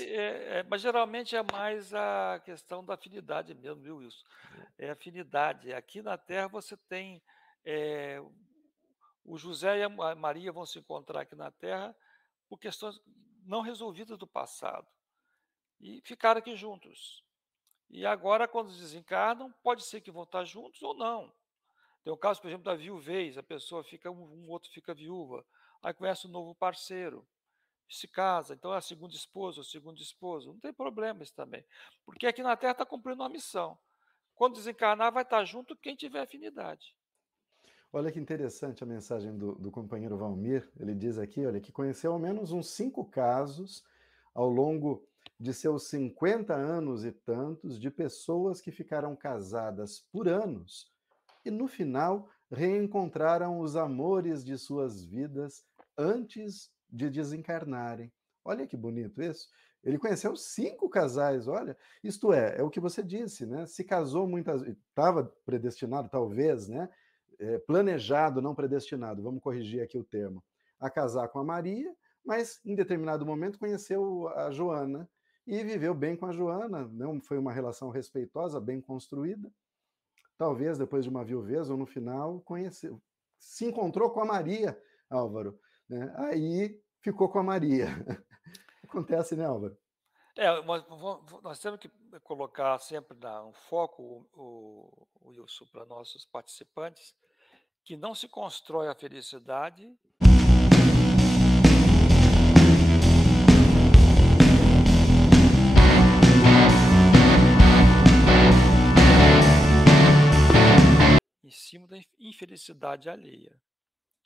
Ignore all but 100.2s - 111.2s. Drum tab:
HH |o---o---o---o---|o---o---o---o---|o---o---o---o---|o---o---o---o---|
SD |-o--o-------o---|-o--o-------o---|----o-------o---|----o-------o---|
BD |o---------------|----------------|o---------------|o---------------|

HH |o---o---o---o---|o---o---o---o---|
SD |----o-------o---|----o-------o---|
BD |o---------------|----------------|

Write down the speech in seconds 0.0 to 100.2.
É, é, mas geralmente é mais a questão da afinidade mesmo, viu, Wilson? É afinidade. Aqui na Terra você tem. É, o José e a Maria vão se encontrar aqui na Terra por questões não resolvidas do passado. E ficaram aqui juntos. E agora, quando desencarnam, pode ser que vão estar juntos ou não. Tem o caso, por exemplo, da viuvez, a pessoa fica, um outro fica viúva, aí conhece um novo parceiro, se casa, então é a segunda esposa, o segundo esposo, não tem problema isso também. Porque aqui na Terra está cumprindo uma missão. Quando desencarnar, vai estar junto quem tiver afinidade. Olha que interessante a mensagem do, do companheiro Valmir. Ele diz aqui, olha, que conheceu ao menos uns cinco casos ao longo de seus 50 anos e tantos de pessoas que ficaram casadas por anos e no final reencontraram os amores de suas vidas antes de desencarnarem. Olha que bonito isso. Ele conheceu cinco casais, olha, isto é, é o que você disse, né? Se casou muitas, estava predestinado, talvez, né? É, planejado, não predestinado, vamos corrigir aqui o termo, a casar com a Maria, mas em determinado momento conheceu a Joana e viveu bem com a Joana, não foi uma relação respeitosa, bem construída. Talvez depois de uma viuvez ou no final conheceu, se encontrou com a Maria, Álvaro, né? Aí ficou com a Maria. Acontece, né, Álvaro? É, nós temos que colocar sempre um foco, o, o Wilson, para nossos participantes, que não se constrói a felicidade